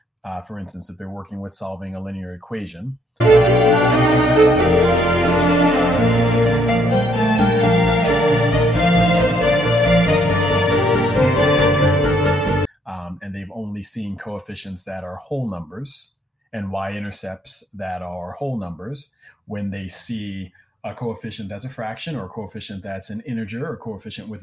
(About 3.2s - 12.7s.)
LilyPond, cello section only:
\new Staff \with { instrumentName = "Cello section" } { \clef bass \time 6/8 \key bes \major \tempo 4. = 90 b,4. c4. | f,2. | bes,4 d8 f8 g8 a8 | g8 f4 d4 ees8 |
f4 c8 d4 f8 | ees8 d4 bes,4 c8 | d4 r2 | }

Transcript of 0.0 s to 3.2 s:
uh, for instance, if they're working with solving a linear equation,